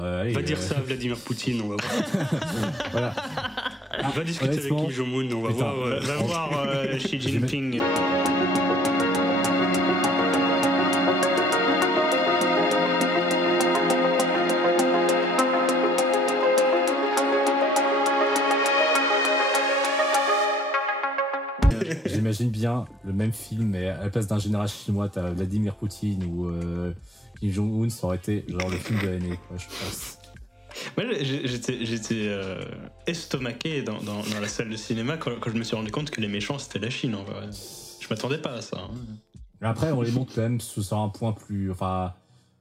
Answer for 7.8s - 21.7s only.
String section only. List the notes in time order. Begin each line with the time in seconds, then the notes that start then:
Already playing: F#3 D#4 G#4 C#5 D#5 F5
12.12 F3
13.09 G#4
16.87 C#3
17.14 C#4
18.18 D#5